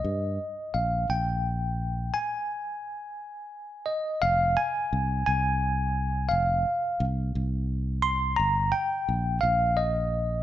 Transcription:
X:1
M:6/8
L:1/8
Q:3/8=58
K:Fm
V:1 name="Tine electric piano"
e2 f g3 | a4- a e | f a2 a3 | f2 z3 c' |
b g2 f e2 |]
V:2 name="Fingered electric bass" clef=bass
G,, z B,,, B,,,3 | z6 | F,,, z C,, C,,3 | F,,, z C,, C,,3 |
G,,, z B,,, B,,,3 |]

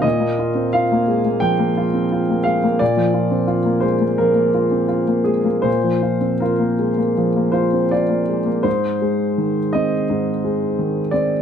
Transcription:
X:1
M:4/4
L:1/16
Q:1/4=85
K:Bbmix
V:1 name="Grand piano"
e4 f4 g6 f2 | d6 c2 B6 A2 | c4 B6 c2 d4 | c6 e8 d2 |]
V:2 name="Grand piano"
B,, B, F C F B, A, B, F, B, F C F B, A, B, | B,, F, F C F B, A, B, F, B, F C F B, A, B, | B,, F, F C F B, A, B, F, B, F C F B, A, B, | A,,2 A,2 E,2 C2 A,,2 A,2 E,2 C2 |]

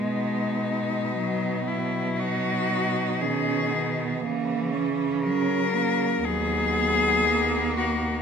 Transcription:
X:1
M:4/4
L:1/8
Q:1/4=59
K:B
V:1 name="Cello"
D3 E F2 G2 | z2 A2 G3 F |]
V:2 name="Cello"
B,4 D2 C B, | A, C C A, B,4 |]
V:3 name="Cello" clef=bass
G,2 F, F,3 D,2 | E,2 F,2 F,2 A,2 |]
V:4 name="Cello" clef=bass
B,,8 | C,4 D,,4 |]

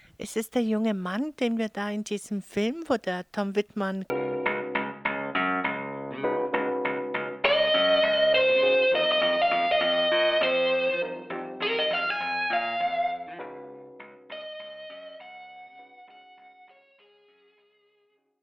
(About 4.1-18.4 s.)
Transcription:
X:1
M:4/4
L:1/16
Q:"Swing 16ths" 1/4=101
K:Db
V:1 name="Lead electric guitar"
z16 | z6 e6 c4 | e e2 f2 e4- e c4 z2 | z2 B e f a3 f4 z4 |
z4 e6 g6 | g4 d2 A8 z2 |]
V:2 name="Reed electric piano"
[A,DEG_c]4 z8 z2 [A,DEGc]2 | [A,DEG_c]6 z8 [A,DEGA]2 | [=G,CEFB]6 z8 [G,CEFB]2 | [=G,CEF=G]6 z8 [A,DE_G_c]2- |
[A,DEG_c]4 z8 z2 [A,DEGc]2 | [A,DEGA]6 z8 [A,DEGA]2 |]
V:3 name="Slap bass" clef=bass
D,,2 D,, z D,, z D,,2 G,,2 D,,3 D,2 z | D,, z D,, z D,, z D,,2 G,,2 D,,3 D,2 z | F,, z F,, z F,, z F,,2 B,,2 F,,3 F,2 z | F,, z F,, z F,, z F,,2 B,,2 F,,3 F, D,,2- |
D,,2 D,, z D,, z D,,2 G,,2 D,,3 D,2 z | D,, z D,, z D,, z D,,2 G,,2 D,,3 D,2 z |]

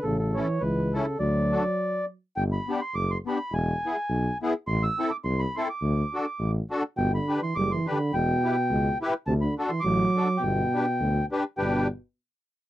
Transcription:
X:1
M:2/4
L:1/16
Q:"Swing" 1/4=104
K:D
V:1 name="Accordion"
A A c2 B2 A2 | d6 z2 | [K:G] g b2 c' d' c' b2 | ^g6 z2 |
c' e'2 d' c' b c' d'- | d'4- d' z3 | g b2 c' d' c' b2 | g6 z2 |
a b2 c' d'4 | g6 z2 | g2 z6 |]
V:2 name="Accordion"
z2 [CEA]2 z2 [CEA]2 | z2 [DFA]2 z4 | [K:G] z2 [B,DG]2 z2 [B,DG]2 | z2 [B,E^G]2 z2 [B,EG]2 |
z2 [CEA]2 z2 [CEA]2 | z2 [DFA]2 z2 [DFA]2 | z2 [DGB]2 z2 [DGB]2 | z2 [EGB]2 z2 [EGB]2 |
z2 [DFA]2 z2 [DFA]2 | z2 [DGB]2 z2 [DGB]2 | [DGB]2 z6 |]
V:3 name="Euphonium" clef=bass
C, C, E,2 E,2 C,2 | F,6 z2 | [K:G] z8 | z8 |
z8 | z8 | B,, D,2 E, G, E, D,2 | B,,6 z2 |
C, D,2 E, F,4 | B,,6 z2 | B,,2 z6 |]
V:4 name="Tuba" clef=bass
A,,,4 C,,4 | D,,4 z4 | [K:G] G,,,2 z2 F,,,2 z2 | E,,,2 z2 B,,,2 z2 |
A,,,2 z2 C,,2 z2 | D,,2 z2 A,,,2 z2 | G,,,2 z2 F,,,2 z2 | E,,,2 z2 ^C,,2 z2 |
D,,2 z2 A,,,2 z2 | G,,,2 z2 D,,2 z2 | G,,,2 z6 |]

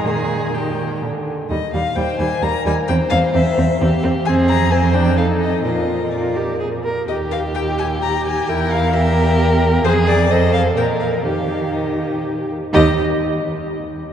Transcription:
X:1
M:3/4
L:1/8
Q:1/4=128
K:Eb
V:1 name="Violin"
a2 g2 z2 | e f g a b a | g f =e3 z | a b a g f e |
e2 d2 z2 | e f g a b a | g f =e3 z | c d e f g f |
f2 e2 z2 | e z4 z |]
V:2 name="Violin"
A2 G2 z2 | z2 c2 B2 | c4 G2 | A2 c2 =A2 |
B4- B z | G6 | =E2 G4 | A2 c2 B2 |
G4- G z | e z4 z |]
V:3 name="Viola"
E,2 E,2 D, z | G, G, G, G, G, G, | C C C C C C | C2 C D E2 |
F2 F G A B | G2 G2 G2 | B2 B4 | A2 =A2 B2 |
G2 G3 z | G z4 z |]
V:4 name="Cello" clef=bass
B,,4 B,, z | E,, E,, E,, E,, E,, E,, | =E,, E,, E,, E,, E,, E,, | F,,6 |
B,,4- B,, z | E,,6 | =E,,6 | F,,4 B,,2 |
E,4- E, z | E,, z4 z |]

